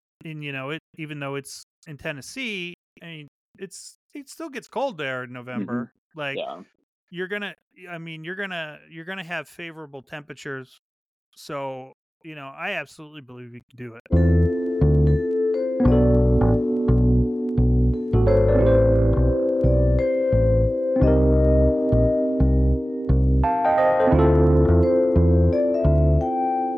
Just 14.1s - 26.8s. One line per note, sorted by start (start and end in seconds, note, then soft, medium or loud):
14.10 14.44 E2 medium
14.10 15.78 C4 medium
14.10 15.80 E4 medium
14.10 15.82 F4 medium
14.10 15.84 A4 medium
14.16 15.06 A4 medium
14.81 15.13 D2 medium
15.07 15.49 A4 medium
15.54 15.84 C5 medium
15.80 17.51 B3 medium
15.80 17.53 D4 medium
15.85 16.37 B1 loud
15.85 17.55 F#4 medium
15.85 16.51 D5 medium
15.92 17.57 A4 medium
16.41 16.52 A1 medium
16.88 17.20 B1 medium
17.57 17.89 B1 medium
17.94 18.28 A4 medium
18.13 18.25 A1 medium
18.13 18.26 F#4 medium
18.13 18.25 A4 medium
18.26 18.57 G#1 medium
18.26 18.47 A4 medium
18.26 19.60 C5 loud
18.26 18.47 C#5 medium
18.48 18.81 B4 soft
18.48 18.80 D5 medium
18.54 20.94 C4 medium
18.58 19.12 A1 loud
18.58 20.96 E4 medium
18.58 20.98 G4 medium
18.66 21.00 C5 medium
19.16 19.28 B1 medium
19.64 19.95 B1 medium
19.64 19.96 D5 medium
19.99 21.05 C5 loud
20.32 20.64 A1 medium
20.96 23.70 C4 medium
20.96 23.72 D#4 medium
21.01 21.66 C2 medium
21.01 23.74 G4 medium
21.01 22.36 D#5 medium
21.08 23.42 A#4 medium
21.92 22.04 A#1 medium
22.40 22.71 C2 medium
23.09 23.40 C2 medium
23.43 23.64 F5 medium
23.43 23.64 A5 medium
23.65 23.77 D#5 medium
23.65 23.77 G5 medium
23.78 23.98 C5 medium
23.78 23.98 D#5 medium
24.00 24.18 A4 medium
24.00 24.32 C5 medium
24.07 26.78 C4 medium
24.07 26.78 E4 medium
24.12 24.64 D2 loud
24.12 26.78 F4 medium
24.19 26.78 A4 medium
24.68 24.80 E2 medium
24.83 25.53 C5 medium
25.16 25.47 E2 medium
25.53 25.73 D5 loud
25.74 26.21 E5 medium
25.84 26.16 D2 medium
26.21 26.72 G5 medium